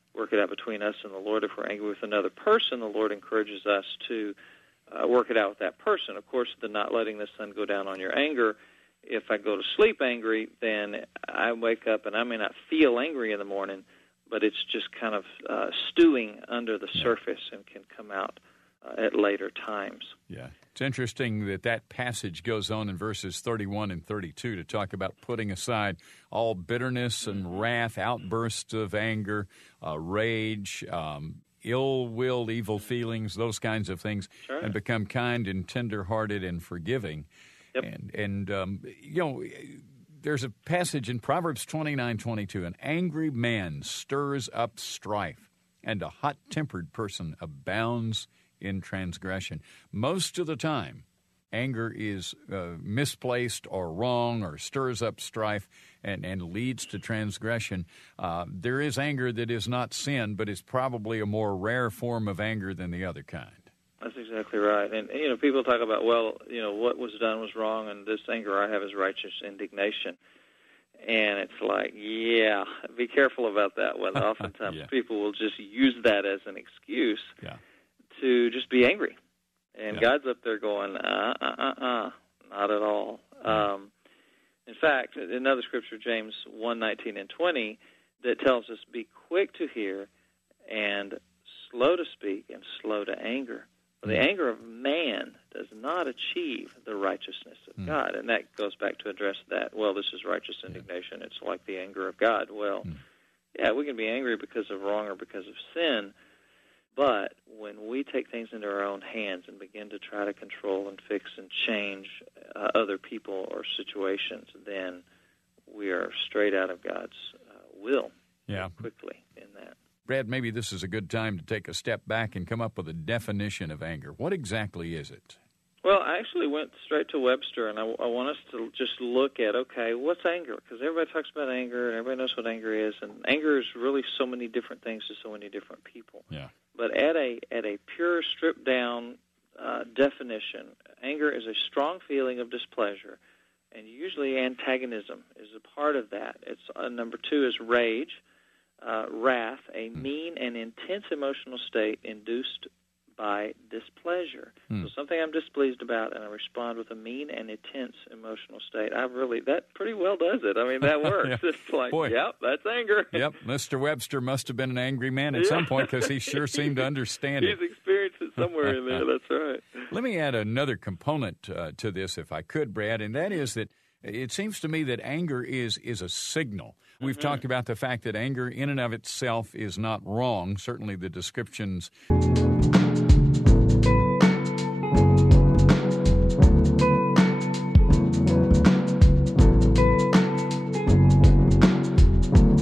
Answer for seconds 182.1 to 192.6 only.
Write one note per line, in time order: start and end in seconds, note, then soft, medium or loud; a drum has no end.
182.10 182.51 E2 loud
182.10 182.30 B2 medium
182.10 182.31 E3 medium
182.10 182.31 A3 medium
182.10 182.32 D4 medium
182.10 182.33 F#4 medium
182.10 182.70 G#4 medium
182.22 shaker soft
182.32 183.34 B2 medium
182.32 183.34 E3 medium
182.32 183.35 A3 medium
182.32 183.36 D4 medium
182.32 closed hi-hat medium
182.32 shaker soft
182.37 183.36 G#4 medium
182.59 182.71 D2 medium
182.59 shaker soft
182.74 snare loud
182.74 clap medium
182.74 shaker medium
182.95 shaker soft
183.09 183.30 C#2 medium
183.09 kick medium
183.09 closed hi-hat medium
183.09 shaker soft
183.34 shaker soft
183.45 183.99 A1 loud
183.45 184.79 C#3 medium
183.45 184.79 F#3 medium
183.45 184.80 B3 medium
183.45 184.81 E4 medium
183.45 kick loud
183.45 shaker medium
183.50 184.81 A4 medium
183.69 shaker soft
183.83 184.18 B4 medium
183.83 closed hi-hat medium
183.83 shaker soft
184.22 184.78 A4 medium
184.22 snare loud
184.22 clap medium
184.22 shaker medium
184.45 shaker soft
184.58 closed hi-hat medium
184.58 shaker soft
184.83 185.66 G#4 medium
184.92 185.47 F#1 loud
184.92 185.27 C#3 medium
184.92 185.27 F#3 medium
184.92 185.28 B3 medium
184.92 185.28 E4 medium
184.97 185.29 G#4 medium
184.97 shaker soft
185.17 shaker soft
185.29 186.31 C#3 medium
185.29 186.31 F#3 medium
185.29 186.32 B3 medium
185.29 186.33 E4 medium
185.29 kick medium
185.29 closed hi-hat medium
185.29 shaker soft
185.35 186.33 B4 medium
185.55 185.67 F#1 medium
185.55 shaker soft
185.70 snare loud
185.70 clap medium
185.70 shaker medium
185.91 shaker soft
186.06 186.26 E1 medium
186.06 closed hi-hat medium
186.06 shaker soft
186.30 shaker soft
186.39 186.95 D2 loud
186.39 187.74 C#3 medium
186.39 187.75 F#3 medium
186.39 187.75 B3 medium
186.39 187.76 E4 medium
186.39 kick loud
186.43 187.77 A4 loud
186.43 shaker medium
186.65 shaker soft
186.79 187.14 B4 medium
186.79 closed hi-hat medium
186.79 shaker soft
187.17 187.79 A4 medium
187.17 snare loud
187.17 clap loud
187.17 shaker medium
187.41 shaker soft
187.54 closed hi-hat medium
187.54 shaker soft
187.75 188.62 G#4 medium
187.75 kick loud
187.89 188.43 E2 medium
187.89 188.23 C#3 medium
187.89 188.24 F#3 medium
187.89 188.24 B3 medium
187.89 188.25 E4 medium
187.89 shaker medium
187.94 188.26 A3 medium
188.13 shaker soft
188.25 189.27 C#3 medium
188.25 189.27 F#3 medium
188.25 189.28 B3 medium
188.25 189.29 E4 medium
188.25 closed hi-hat medium
188.25 shaker soft
188.30 189.29 B4 medium
188.51 188.63 D2 medium
188.51 shaker soft
188.65 snare loud
188.65 clap medium
188.65 shaker medium
188.87 shaker soft
189.02 189.22 C#2 medium
189.02 kick medium
189.02 closed hi-hat medium
189.02 shaker soft
189.26 shaker soft
189.35 189.91 A1 loud
189.35 190.70 C#3 medium
189.35 190.71 F#3 medium
189.35 190.72 B3 medium
189.35 190.72 E4 medium
189.35 kick loud
189.40 190.73 A4 loud
189.40 shaker medium
189.61 shaker soft
189.76 190.10 B4 medium
189.76 closed hi-hat medium
189.76 shaker soft
189.99 shaker medium
190.14 190.70 A4 medium
190.14 snare loud
190.14 clap loud
190.14 shaker medium
190.38 shaker soft
190.51 closed hi-hat medium
190.51 shaker soft
190.73 191.58 G#4 medium
190.73 shaker soft
190.86 191.39 F#1 loud
190.86 191.20 C#3 medium
190.86 191.20 F#3 medium
190.86 191.21 B3 medium
190.86 191.22 E4 medium
190.86 shaker medium
190.91 191.22 G#4 medium
191.10 shaker soft
191.21 192.23 C#3 medium
191.21 192.23 F#3 medium
191.21 192.24 B3 medium
191.21 192.25 E4 medium
191.21 kick medium
191.21 closed hi-hat medium
191.21 shaker soft
191.26 192.25 F#4 medium
191.48 191.59 F#1 medium
191.48 shaker soft
191.62 snare loud
191.62 clap medium
191.62 shaker medium
191.84 shaker soft
191.98 192.18 E1 medium
191.98 kick medium
191.98 closed hi-hat medium
191.98 shaker soft
192.23 shaker soft
192.32 192.62 D2 loud
192.32 192.62 C#3 medium
192.32 192.62 F#3 medium
192.32 192.62 B3 medium
192.32 192.62 E4 medium
192.32 kick loud
192.32 shaker medium
192.37 192.62 A4 medium
192.58 shaker soft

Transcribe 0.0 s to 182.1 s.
work it out between us and the Lord. If we're angry with another person, the Lord encourages us to uh, work it out with that person. Of course, the not letting the sun go down on your anger. If I go to sleep angry, then I wake up and I may not feel angry in the morning, but it's just kind of uh, stewing under the surface and can come out uh, at later times. Yeah. It's interesting that that passage goes on in verses 31 and 32 to talk about putting aside all bitterness and wrath, outbursts of anger, uh, rage, um, ill will, evil feelings, those kinds of things, Sure. and become kind and tender-hearted and forgiving. Yep. And and um, you know, there's a passage in Proverbs 29:22. An angry man stirs up strife, and a hot-tempered person abounds in transgression. Most of the time, anger is uh, misplaced or wrong or stirs up strife and, and leads to transgression. Uh, there is anger that is not sin, but is probably a more rare form of anger than the other kind. That's exactly right. And you know, people talk about, well, you know, what was done was wrong, and this anger I have is righteous indignation. And it's like, yeah, be careful about that one. Oftentimes, Yeah. people will just use that as an excuse Yeah. To just be angry. And Yeah. God's up there going, uh, uh, uh, uh, not at all. Um, in fact, another scripture, James one nineteen and 20, that tells us, be quick to hear and slow to speak and slow to anger. For the anger of man does not achieve the righteousness of God. And that goes back to address that, well, this is righteous indignation. It's like the anger of God. Well, yeah, we can be angry because of wrong or because of sin, but when we take things into our own hands and begin to try to control and fix and change uh, other people or situations, then we are straight out of God's uh, will Yeah. quickly in that. Brad, maybe this is a good time to take a step back and come up with a definition of anger. What exactly is it? Well, I actually went straight to Webster, and I, I want us to just look at okay, what's anger? Because everybody talks about anger, and everybody knows what anger is, and anger is really so many different things to so many different people. Yeah. But at a at a pure, stripped down uh, definition, anger is a strong feeling of displeasure, and usually antagonism is a part of that. It's uh, number two is rage, uh, wrath, a mean and intense emotional state induced by displeasure. So something I'm displeased about, and I respond with a mean and intense emotional state. I really that pretty well does it. I mean that works. Yeah. It's like, Boy. yep, that's anger. Yep, Mr. Webster must have been an angry man at some point because he sure seemed to understand it. He's experienced it somewhere in there. That's right. Let me add another component uh, to this, if I could, Brad, and that is that it seems to me that anger is is a signal. We've talked about the fact that anger, in and of itself, is not wrong. Certainly, the descriptions